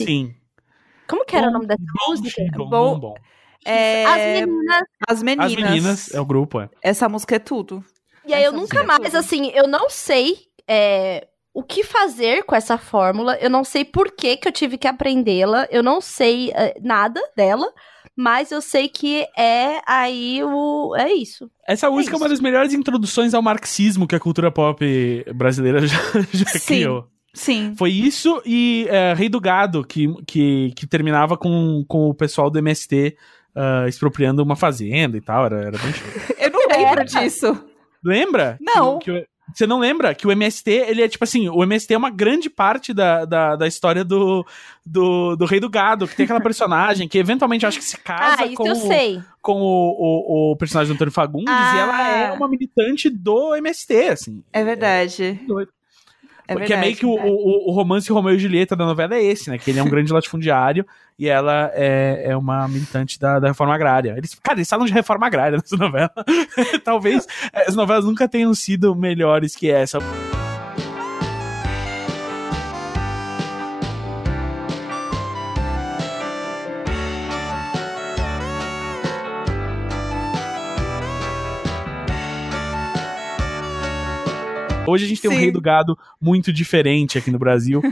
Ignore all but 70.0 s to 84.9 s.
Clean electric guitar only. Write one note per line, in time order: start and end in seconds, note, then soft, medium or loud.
70.00 70.30 A2 medium
70.00 70.31 E3 medium
70.00 70.32 G3 medium
70.00 70.31 C#4 medium
70.00 70.33 G4 medium
70.31 70.96 A2 medium
70.31 70.97 E3 medium
70.31 70.98 G3 loud
70.31 70.96 C#4 medium
70.31 70.96 G4 medium
70.97 71.63 A2 medium
70.97 71.63 E3 medium
70.97 71.64 G3 medium
70.97 71.62 C#4 medium
70.97 71.65 G4 medium
71.63 72.31 G2 medium
71.63 72.28 D3 medium
71.63 72.31 G3 medium
71.63 72.30 B3 medium
71.63 72.29 D4 loud
71.63 72.29 G4 loud
72.30 72.93 G2 medium
72.30 72.93 D3 medium
72.30 72.95 G3 medium
72.30 72.94 B3 medium
72.30 72.95 D4 medium
72.30 72.96 G4 medium
72.94 73.59 G2 medium
72.94 73.59 D3 loud
72.94 73.60 G3 loud
72.94 73.59 B3 loud
72.94 73.59 D4 loud
72.94 73.58 G4 loud
73.59 74.25 G2 medium
73.59 74.24 D3 medium
73.59 74.25 G3 medium
73.59 74.24 B3 medium
73.59 74.25 D4 medium
73.59 74.26 G4 medium
74.24 74.91 C3 medium
74.24 74.91 E3 loud
74.24 74.91 G3 loud
74.24 74.90 D4 loud
74.24 74.89 G4 loud
74.89 75.54 C3 medium
74.89 75.55 E3 medium
74.89 75.55 G3 medium
74.89 75.57 D4 medium
74.89 75.54 G4 loud
75.55 76.20 C3 loud
75.55 76.20 E3 medium
75.55 76.20 G3 medium
75.55 76.20 D4 loud
75.55 76.19 G4 loud
76.20 76.85 C3 medium
76.20 76.85 E3 medium
76.20 76.85 G3 medium
76.20 76.85 D4 loud
76.20 76.85 G4 medium
76.85 77.27 D3 loud
76.85 77.28 F#3 loud
76.85 77.09 A3 loud
76.85 77.09 C#4 loud
76.85 77.07 F#4 loud
77.08 77.29 A3 medium
77.08 77.29 C#4 medium
77.08 77.30 F#4 medium
77.28 77.72 D3 loud
77.28 77.71 F#3 loud
77.28 77.53 A3 loud
77.28 77.52 C#4 medium
77.28 77.50 F#4 loud
77.51 77.72 A3 medium
77.51 77.73 C#4 medium
77.51 77.73 F#4 medium
77.72 77.96 F#3 medium
77.72 77.95 A3 medium
77.72 77.94 C#4 medium
77.72 77.94 F#4 medium
77.95 78.16 D3 medium
77.95 78.16 F#3 medium
77.95 78.17 A3 medium
77.95 78.17 C#4 medium
77.95 78.17 F#4 loud
78.17 78.57 D3 loud
78.17 78.58 F#3 loud
78.17 78.39 A3 loud
78.17 78.37 C#4 loud
78.17 78.37 F#4 loud
78.38 78.59 A3 medium
78.38 78.60 C#4 medium
78.38 78.60 F#4 medium
78.58 79.03 D3 medium
78.58 79.01 F#3 loud
78.58 78.82 A3 medium
78.58 78.81 C#4 loud
78.58 78.80 F#4 medium
78.81 79.01 A3 medium
78.81 79.02 C#4 medium
78.81 79.02 F#4 medium
79.02 79.24 F#3 medium
79.02 79.24 A3 medium
79.02 79.23 C#4 medium
79.02 79.23 F#4 medium
79.24 79.44 D3 medium
79.24 79.46 F#3 medium
79.24 79.46 A3 medium
79.24 79.45 C#4 medium
79.24 79.45 F#4 loud
79.46 79.88 G2 loud
79.46 79.89 D3 loud
79.46 79.69 E3 loud
79.46 79.69 G3 loud
79.46 79.68 B3 loud
79.46 79.67 E4 loud
79.68 79.90 E3 medium
79.68 79.90 G3 medium
79.68 79.90 B3 medium
79.68 79.91 E4 medium
79.89 80.33 G2 loud
79.89 80.34 D3 loud
79.89 80.11 E3 loud
79.89 80.11 G3 loud
79.89 80.10 B3 loud
79.89 80.10 E4 loud
80.11 80.31 E3 medium
80.11 80.32 G3 medium
80.11 80.32 B3 medium
80.11 80.33 E4 medium
80.32 80.54 E3 medium
80.32 80.53 G3 medium
80.32 80.53 B3 medium
80.32 80.53 E4 medium
80.54 80.75 G2 medium
80.54 80.75 D3 medium
80.54 80.75 E3 medium
80.54 80.76 G3 medium
80.54 80.75 B3 medium
80.54 80.75 E4 loud
80.75 81.18 E2 loud
80.75 81.19 B2 loud
80.75 81.00 E3 loud
80.75 80.99 G3 loud
80.75 80.98 B3 loud
80.75 80.97 E4 loud
80.98 81.20 E3 medium
80.98 81.20 G3 medium
80.98 81.20 B3 medium
80.98 81.20 E4 medium
81.19 81.64 E2 loud
81.19 81.64 B2 loud
81.19 81.42 E3 medium
81.19 81.42 G3 loud
81.19 81.41 B3 loud
81.19 81.40 E4 loud
81.41 81.62 E3 medium
81.41 81.63 G3 medium
81.41 81.63 B3 medium
81.41 81.64 E4 medium
81.63 81.85 E3 medium
81.63 81.85 G3 medium
81.63 81.85 B3 medium
81.63 81.84 E4 medium
81.85 82.08 E2 medium
81.85 82.07 B2 medium
81.85 82.07 E3 medium
81.85 82.07 G3 medium
81.85 82.07 B3 medium
81.85 82.06 E4 loud
82.07 82.50 D3 medium
82.07 82.30 A3 loud
82.07 82.30 C#4 loud
82.07 82.28 F#4 loud
82.29 82.50 A3 medium
82.29 82.51 C#4 medium
82.29 82.52 F#4 medium
82.50 82.93 D3 medium
82.50 82.73 A3 loud
82.50 82.72 C#4 loud
82.50 82.72 F#4 loud
82.73 82.95 A3 medium
82.73 82.95 C#4 medium
82.73 82.96 F#4 medium
82.95 83.17 D3 medium
82.95 83.17 A3 medium
82.95 83.16 C#4 medium
82.95 83.15 F#4 medium
83.16 83.36 D3 medium
83.16 83.37 A3 medium
83.16 83.38 C#4 medium
83.16 83.39 F#4 loud
83.38 83.80 D3 loud
83.38 83.60 A3 loud
83.38 83.60 C#4 loud
83.38 83.58 F#4 loud
83.60 83.81 A3 medium
83.60 83.81 C#4 medium
83.60 83.82 F#4 medium
83.81 84.23 D3 loud
83.81 84.04 A3 medium
83.81 84.03 C#4 loud
83.81 84.02 F#4 loud
84.03 84.25 A3 medium
84.03 84.26 C#4 medium
84.03 84.26 F#4 medium
84.24 84.47 D3 medium
84.24 84.46 A3 medium
84.24 84.45 C#4 medium
84.24 84.45 F#4 medium
84.46 84.68 D3 medium
84.46 84.68 A3 medium
84.46 84.68 C#4 loud
84.46 84.68 F#4 loud
84.69 84.87 G2 loud
84.69 84.87 D3 loud
84.69 84.87 E3 loud
84.69 84.87 G3 loud
84.69 84.87 B3 loud
84.69 84.87 E4 loud